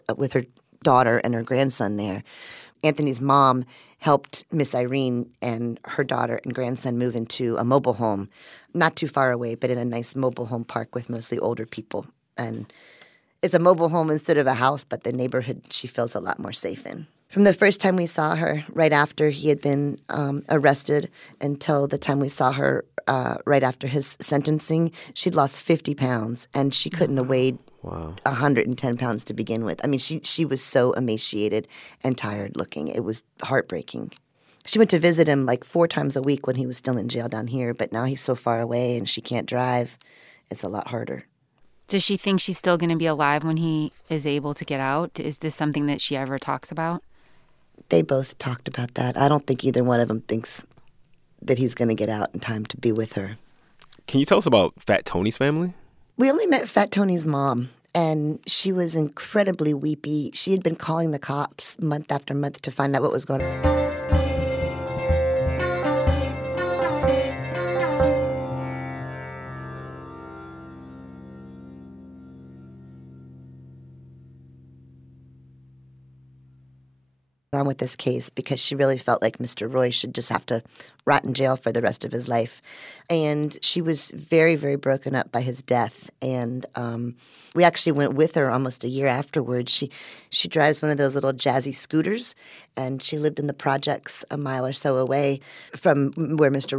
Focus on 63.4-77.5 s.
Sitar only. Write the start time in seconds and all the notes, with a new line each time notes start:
Already playing: F4
63.51 C5
63.63 D4
63.76 C5
63.89 C5
64.09 D4
64.14 C4
64.26 C5
64.39 C5
64.51 C5
64.61 C5
64.87 C5
64.98 C5
65.12 C5
65.36 C5
65.48 C5
65.59 F4
65.73 C5
65.84 D4
65.96 C5
66.07 C4
66.20 C5
66.33 C5
66.44 C5
66.57 F4
66.70 C5
66.81 D4
66.94 C5
67.07 C4
67.18 C5
67.30 C5
67.42 C5
67.54 F4
67.67 C5
67.79 D4
67.91 C5
68.03 C#4
68.24 C4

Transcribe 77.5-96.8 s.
on with this case because she really felt like Mr. Roy should just have to rot in jail for the rest of his life. And she was very, very broken up by his death. And um, we actually went with her almost a year afterwards. She she drives one of those little jazzy scooters, and she lived in the projects a mile or so away from where Mr.